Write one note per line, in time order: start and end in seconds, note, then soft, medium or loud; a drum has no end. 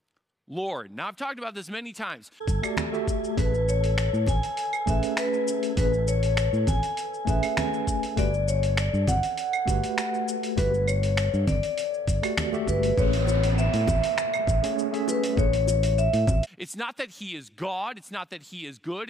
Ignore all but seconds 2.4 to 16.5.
2.40 12.99 A4 medium
2.40 12.99 G#6 medium
2.47 2.60 G1 medium
2.47 kick loud
2.47 cabasa medium
2.62 2.89 A3 medium
2.62 2.89 F#4 medium
2.62 2.90 G4 medium
2.62 2.90 D5 medium
2.62 finger snap soft
2.62 cabasa soft
2.62 claves medium
2.77 finger snap medium
2.77 low conga medium
2.77 cabasa soft
2.92 3.34 A3 medium
2.92 3.34 F#4 medium
2.92 3.34 G4 medium
2.92 3.35 E5 loud
2.92 cabasa soft
3.08 kick medium
3.08 cabasa medium
3.24 cabasa soft
3.37 4.08 A1 medium
3.37 3.51 A3 medium
3.37 3.51 C#4 medium
3.37 3.52 G#4 medium
3.37 3.52 B4 medium
3.37 3.69 B4 medium
3.37 kick loud
3.37 open hi-hat soft
3.37 cabasa soft
3.54 cabasa soft
3.69 4.30 C#5 medium
3.69 cabasa medium
3.84 open hi-hat soft
3.84 cabasa soft
3.98 finger snap medium
3.98 open hi-hat soft
3.98 cabasa soft
4.13 4.24 A2 medium
4.13 cabasa soft
4.26 4.40 A1 medium
4.26 4.90 G#5 loud
4.26 kick loud
4.26 open hi-hat soft
4.26 low conga medium
4.26 cabasa medium
4.43 open hi-hat soft
4.43 cabasa soft
4.57 open hi-hat medium
4.57 cabasa soft
4.73 cabasa soft
4.73 claves medium
4.86 5.00 A1 medium
4.86 5.73 A3 medium
4.86 5.74 C#4 medium
4.86 5.74 G#4 medium
4.86 5.75 B4 medium
4.86 5.16 E5 medium
4.86 kick loud
4.86 open hi-hat soft
4.86 cabasa medium
5.03 open hi-hat soft
5.03 cabasa soft
5.17 5.61 B4 medium
5.17 finger snap medium
5.17 open hi-hat medium
5.17 cabasa soft
5.34 cabasa soft
5.48 cabasa medium
5.63 open hi-hat soft
5.63 cabasa soft
5.76 6.48 A1 medium
5.76 5.91 A3 medium
5.76 5.91 C#4 medium
5.76 5.91 G#4 medium
5.76 5.92 B4 medium
5.76 6.09 B4 medium
5.76 kick loud
5.76 open hi-hat medium
5.76 cabasa soft
5.94 cabasa soft
6.08 6.64 C#5 medium
6.08 cabasa medium
6.23 open hi-hat soft
6.23 cabasa soft
6.37 finger snap medium
6.37 open hi-hat medium
6.37 cabasa soft
6.53 6.64 A2 medium
6.53 cabasa soft
6.67 6.80 A1 medium
6.67 7.30 G#5 loud
6.67 kick loud
6.67 open hi-hat soft
6.67 low conga medium
6.67 cabasa medium
6.83 open hi-hat soft
6.83 cabasa soft
6.97 open hi-hat medium
6.97 cabasa soft
7.14 cabasa soft
7.25 7.40 A1 medium
7.25 8.13 A3 medium
7.25 8.14 C#4 medium
7.25 8.14 G#4 medium
7.25 7.59 E5 medium
7.25 kick medium
7.25 open hi-hat soft
7.25 cabasa medium
7.29 8.15 B4 loud
7.43 open hi-hat soft
7.43 cabasa soft
7.43 claves medium
7.57 8.00 G#5 loud
7.57 finger snap medium
7.57 open hi-hat medium
7.57 low conga medium
7.57 cabasa soft
7.74 cabasa soft
7.87 kick medium
7.87 cabasa medium
8.03 open hi-hat soft
8.03 cabasa soft
8.17 8.88 G1 medium
8.17 8.31 A3 medium
8.17 8.31 F#4 medium
8.17 8.32 G4 medium
8.17 8.32 B4 medium
8.17 8.46 D5 loud
8.17 kick loud
8.17 open hi-hat medium
8.17 cabasa soft
8.34 cabasa soft
8.48 8.76 C#5 medium
8.48 cabasa medium
8.63 open hi-hat soft
8.63 cabasa soft
8.77 9.09 D5 medium
8.77 finger snap medium
8.77 open hi-hat medium
8.77 cabasa soft
8.93 9.05 G2 medium
8.93 cabasa soft
9.07 9.20 G1 medium
9.07 10.24 F#5 medium
9.07 kick loud
9.07 open hi-hat soft
9.07 low conga medium
9.07 cabasa medium
9.23 open hi-hat soft
9.23 cabasa soft
9.38 open hi-hat medium
9.38 cabasa soft
9.53 cabasa soft
9.53 claves medium
9.66 9.80 G1 medium
9.66 10.53 A3 medium
9.66 10.54 F#4 medium
9.66 10.54 G4 medium
9.66 kick medium
9.66 open hi-hat soft
9.66 cabasa medium
9.70 10.55 B4 loud
9.84 open hi-hat soft
9.84 cabasa soft
9.98 finger snap medium
9.98 open hi-hat medium
9.98 cabasa soft
10.14 cabasa soft
10.28 cabasa medium
10.43 open hi-hat soft
10.43 cabasa soft
10.56 11.28 G1 medium
10.56 10.71 A3 medium
10.56 10.71 F#4 medium
10.56 10.72 G4 medium
10.56 10.89 B4 medium
10.56 10.72 B4 loud
10.56 kick loud
10.56 open hi-hat medium
10.56 high conga medium
10.56 cabasa soft
10.74 cabasa soft
10.88 11.44 C#5 medium
10.88 cabasa medium
10.88 claves medium
11.03 open hi-hat soft
11.03 cabasa soft
11.17 finger snap medium
11.17 open hi-hat medium
11.17 cabasa soft
11.34 11.45 G2 medium
11.34 cabasa soft
11.47 11.60 G1 medium
11.47 12.34 D5 loud
11.47 kick loud
11.47 open hi-hat soft
11.47 low conga medium
11.47 cabasa medium
11.63 open hi-hat soft
11.63 cabasa soft
11.78 open hi-hat medium
11.78 cabasa soft
11.94 cabasa soft
12.07 12.20 G1 medium
12.07 kick loud
12.07 open hi-hat soft
12.07 cabasa medium
12.22 12.49 A3 medium
12.22 12.49 F#4 medium
12.22 12.50 G4 medium
12.22 12.50 D5 loud
12.22 finger snap soft
12.22 open hi-hat soft
12.22 cabasa soft
12.22 claves medium
12.37 finger snap loud
12.37 open hi-hat medium
12.37 low conga medium
12.37 cabasa soft
12.53 12.94 A3 medium
12.53 12.94 F#4 medium
12.53 12.94 G4 medium
12.53 12.95 E5 loud
12.53 high conga soft
12.53 cabasa soft
12.68 12.91 G1 loud
12.68 12.99 B4 medium
12.68 kick medium
12.68 cabasa medium
12.83 open hi-hat soft
12.83 cabasa soft
12.97 13.68 A1 loud
12.97 13.11 A3 medium
12.97 13.11 C#4 medium
12.97 13.12 G#4 medium
12.97 13.12 B4 loud
12.97 13.28 C#5 loud
12.97 kick loud
12.97 downlifter medium
12.97 cabasa soft
13.13 open hi-hat soft
13.13 cabasa soft
13.27 13.42 C#5 medium
13.27 high bongo medium
13.27 cabasa medium
13.43 open hi-hat medium
13.43 cabasa soft
13.58 13.87 E5 loud
13.58 cabasa soft
13.74 13.85 A2 medium
13.74 open hi-hat soft
13.74 cabasa soft
13.88 14.00 A1 medium
13.88 14.74 E5 loud
13.88 kick loud
13.88 high bongo medium
13.88 low conga medium
13.88 cabasa medium
14.04 open hi-hat medium
14.04 cabasa soft
14.18 finger snap medium
14.18 cabasa soft
14.34 cabasa soft
14.34 claves medium
14.47 14.60 A1 medium
14.47 kick loud
14.47 cabasa medium
14.62 14.89 A3 medium
14.62 14.89 C#4 medium
14.62 14.90 G#4 medium
14.62 14.90 C#5 loud
14.62 open hi-hat medium
14.62 cabasa soft
14.79 cabasa soft
14.92 15.33 A3 loud
14.92 15.34 C#4 medium
14.92 15.34 G#4 medium
14.92 15.34 E5 loud
14.92 open hi-hat soft
14.92 cabasa soft
15.08 15.36 B4 medium
15.08 high bongo medium
15.08 cabasa medium
15.24 open hi-hat medium
15.24 cabasa soft
15.37 16.08 A1 medium
15.37 15.51 A3 medium
15.37 15.51 C#4 medium
15.37 15.52 G#4 medium
15.37 15.52 B4 medium
15.37 15.67 C#5 loud
15.37 kick loud
15.37 cabasa soft
15.53 open hi-hat soft
15.53 cabasa soft
15.67 15.99 C#5 medium
15.67 high bongo soft
15.67 cabasa medium
15.83 open hi-hat medium
15.83 cabasa soft
15.98 16.27 E5 loud
15.98 cabasa soft
16.13 16.24 A2 medium
16.13 open hi-hat soft
16.13 cabasa soft
16.27 16.40 A1 medium
16.27 16.46 E5 loud
16.27 kick loud
16.27 low conga medium
16.27 cabasa medium
16.43 open hi-hat medium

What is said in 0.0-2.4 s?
Lord. Now, I've talked about this many times.